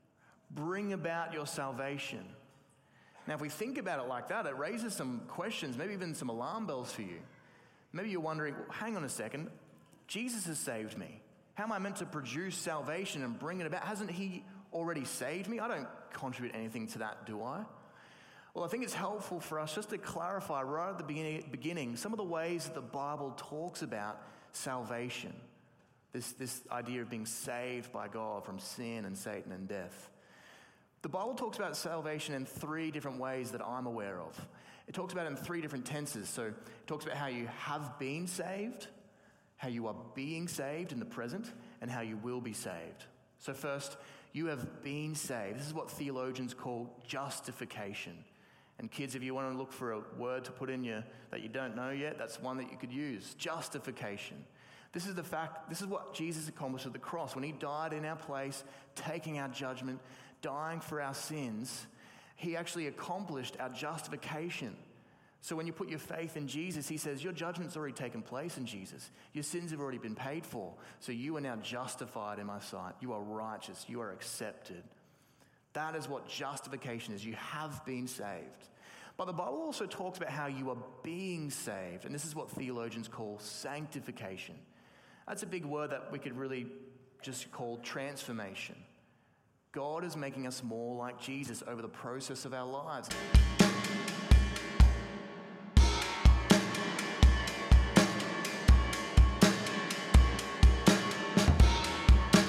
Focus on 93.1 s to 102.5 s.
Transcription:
93.11 ride medium
93.35 kick medium
93.35 ride medium
93.59 snare loud
93.59 ride loud
93.84 ride medium
94.08 ride medium
94.31 kick loud
94.31 ride medium
94.56 ride medium
94.80 kick medium
94.80 ride medium
95.77 kick loud
95.77 crash loud
96.02 ride medium
96.25 kick medium
96.25 ride medium
96.50 snare loud
96.50 ride loud
96.75 ride medium
96.99 ride medium
97.23 kick loud
97.23 ride loud
97.47 ride medium
97.72 kick medium
97.72 ride medium
97.96 snare loud
97.96 ride loud
98.20 ride medium
98.45 ride medium
98.68 kick loud
98.68 ride medium
98.93 ride medium
99.17 kick medium
99.17 ride medium
99.41 snare loud
99.41 ride loud
99.66 ride medium
99.91 ride medium
100.14 kick loud
100.14 ride loud
100.39 ride medium
100.63 kick medium
100.63 ride medium
100.87 snare loud
100.87 ride loud
101.11 ride medium
101.37 snare medium
101.48 floor tom medium
101.59 kick loud
101.59 crash medium
101.84 ride medium
102.09 kick medium
102.09 ride medium
102.33 snare loud
102.33 ride loud

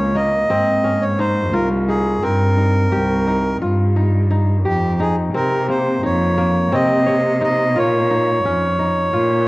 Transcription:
0.00 0.40 C#2 medium
0.00 0.14 A#3 medium
0.00 0.56 C#4 medium
0.00 0.38 D#4 soft
0.00 0.16 C#5 medium
0.15 2.07 A#3 soft
0.15 1.04 D#5 medium
0.50 1.55 G#2 medium
0.50 0.90 C4 medium
0.84 2.28 C#4 soft
1.02 1.19 C#5 medium
1.19 1.88 D#4 medium
1.19 1.54 C5 medium
1.53 2.14 C2 medium
1.53 3.04 F4 medium
1.53 1.69 A#4 medium
1.88 2.57 D#4 soft
1.88 2.23 G#4 medium
2.22 2.83 G2 medium
2.22 4.02 C4 medium
2.22 3.57 A#4 medium
2.57 3.26 D#4 soft
2.92 3.52 C2 medium
2.92 4.33 G4 medium
3.27 3.96 D#4 soft
3.61 4.66 G2 medium
3.61 5.13 F4 medium
3.96 4.30 D#4 soft
4.31 4.99 D#4 medium
4.65 5.25 F2 medium
4.65 5.00 G4 medium
4.65 6.06 G4 medium
5.00 6.02 D#4 medium
5.00 5.16 G#4 medium
5.34 5.94 C3 medium
5.34 6.72 C4 medium
5.34 5.67 A#4 medium
5.68 6.37 A#3 soft
5.68 6.02 C5 medium
6.03 6.63 F2 medium
6.03 7.40 D#4 medium
6.03 6.75 C#5 medium
6.37 8.30 A#3 medium
6.72 7.77 C3 medium
6.72 7.12 C4 medium
6.72 7.42 D#5 medium
7.06 8.21 C#5 medium
7.41 8.10 D#4 medium
7.41 7.78 D#5 medium
7.76 8.36 A#2 medium
7.76 9.13 F4 medium
7.76 9.47 C#5 medium
8.10 8.79 D#4 medium
8.44 9.05 F2 medium
8.44 9.47 C#4 medium
8.79 9.47 D#4 soft
9.13 9.47 A#2 medium
9.13 9.47 F4 medium

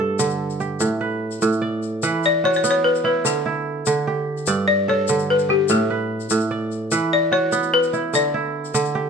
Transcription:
0.00 0.86 G2 medium
0.00 0.14 E4 medium
0.00 0.59 G4 medium
0.00 1.30 A4 medium
0.00 0.69 D5 medium
0.19 0.86 D3 medium
0.19 shaker medium
0.30 shaker soft
0.50 shaker soft
0.60 2.01 G4 medium
0.60 shaker soft
0.80 1.41 A2 medium
0.80 shaker medium
1.01 2.03 B4 medium
1.31 shaker soft
1.42 2.08 A2 medium
1.42 shaker medium
1.52 shaker soft
1.62 2.72 D5 medium
1.82 shaker soft
2.03 3.30 E3 medium
2.03 3.26 B4 medium
2.03 shaker medium
2.23 2.45 D5 medium
2.23 shaker soft
2.44 3.90 F#4 medium
2.44 2.55 C#5 loud
2.53 2.69 C#5 medium
2.53 shaker soft
2.64 4.50 B3 medium
2.64 shaker medium
2.71 2.85 C#5 loud
2.84 3.04 B4 medium
2.95 shaker soft
3.04 3.45 E4 medium
3.04 3.26 B4 medium
3.25 3.86 D3 medium
3.25 4.24 A4 medium
3.25 shaker medium
3.46 5.02 E4 medium
3.86 4.52 D3 medium
3.86 shaker medium
4.07 5.48 G4 medium
4.37 shaker soft
4.47 5.74 G2 medium
4.47 5.59 D5 medium
4.47 shaker medium
4.68 4.89 D5 loud
4.88 6.20 A4 medium
4.88 5.31 C#5 medium
5.08 5.74 D3 medium
5.08 shaker medium
5.19 shaker soft
5.30 5.39 B4 medium
5.39 shaker soft
5.49 6.90 G4 medium
5.49 5.71 G4 medium
5.69 6.29 A2 medium
5.69 6.13 A4 medium
5.69 shaker medium
5.90 6.91 B4 medium
6.20 shaker soft
6.30 6.96 A2 medium
6.30 shaker medium
6.40 shaker soft
6.51 7.62 D5 medium
6.71 shaker soft
6.91 8.18 E3 medium
6.91 8.14 B4 medium
6.91 shaker medium
7.13 7.33 D5 medium
7.32 8.78 F#4 medium
7.32 7.74 C#5 medium
7.52 9.09 B3 medium
7.52 shaker medium
7.63 shaker soft
7.74 8.15 B4 medium
7.83 shaker soft
7.93 8.34 E4 medium
7.93 shaker soft
8.13 8.73 D3 medium
8.13 9.09 D5 medium
8.13 shaker medium
8.34 9.09 E4 medium
8.65 shaker soft
8.74 9.09 D3 medium
8.74 shaker medium
8.85 shaker soft
8.95 9.09 G4 medium

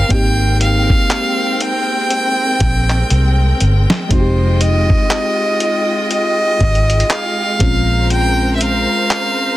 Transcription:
0.00 4.06 A#4 medium
0.00 0.13 F5 loud
0.00 7.56 G5 medium
0.09 0.93 G#1 loud
0.09 9.57 G#3 medium
0.09 4.06 A#3 medium
0.09 4.06 C4 medium
0.09 4.07 D#4 medium
0.09 0.61 G5 loud
0.09 kick loud
0.09 closed hi-hat medium
0.14 4.08 G4 medium
0.61 1.63 F5 loud
0.61 closed hi-hat medium
0.90 kick loud
1.10 clap loud
1.10 closed hi-hat medium
1.61 3.61 G5 loud
1.61 closed hi-hat medium
2.10 closed hi-hat medium
2.60 3.02 A#1 medium
2.60 kick medium
2.60 closed hi-hat medium
2.90 clap medium
3.10 3.52 C2 loud
3.10 closed hi-hat medium
3.60 3.85 G1 medium
3.60 closed hi-hat medium
3.90 snare medium
4.09 4.93 F1 loud
4.09 7.56 G#3 medium
4.09 7.56 C4 medium
4.09 7.57 D#4 medium
4.09 7.57 F4 medium
4.09 4.63 C5 medium
4.09 7.57 D#5 medium
4.09 kick loud
4.09 closed hi-hat medium
4.14 4.20 F#4 medium
4.20 7.61 G4 medium
4.61 6.11 D#5 loud
4.61 closed hi-hat medium
4.90 kick loud
5.10 clap loud
5.10 closed hi-hat medium
5.60 closed hi-hat medium
6.11 7.13 D#5 loud
6.11 closed hi-hat medium
6.61 7.02 G#1 medium
6.61 kick medium
6.61 closed hi-hat soft
6.75 closed hi-hat soft
6.90 closed hi-hat medium
7.00 closed hi-hat medium
7.10 8.11 F5 loud
7.10 clap loud
7.10 closed hi-hat medium
7.59 8.85 A#1 medium
7.59 9.57 G#3 medium
7.59 9.57 C4 medium
7.59 9.57 C#4 medium
7.59 9.57 A#4 medium
7.59 9.57 C5 medium
7.59 9.57 A#5 medium
7.59 kick loud
7.59 closed hi-hat medium
7.63 9.57 F4 medium
8.10 8.52 G5 loud
8.10 closed hi-hat medium
8.56 8.63 E5 medium
8.61 9.57 F5 loud
8.61 closed hi-hat medium
9.10 clap loud
9.10 closed hi-hat medium

